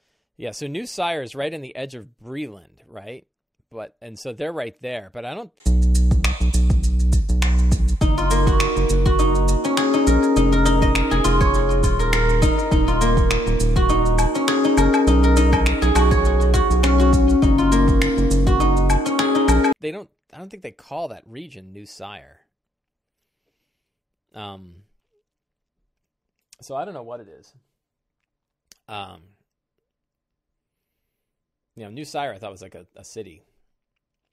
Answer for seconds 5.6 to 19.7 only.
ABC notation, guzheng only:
X:1
M:4/4
L:1/16
Q:"Swing 16ths" 1/4=102
K:Ebm
V:1 name="Guzheng"
z16 | E F B, G4 G E z2 D A E B z | E B E e2 A F d3 F B B z E z | E F B,4 z G E z2 D A E B z |
^D B D ^d2 ^G ^F _d3 F2 _D F3 | E F B,4 z G E z2 D A E B z |]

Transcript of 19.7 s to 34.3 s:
They don't. I don't think they call that region New Cyre. Um. So I don't know what it is. Um, you know, New Cyre I thought was like a, a city.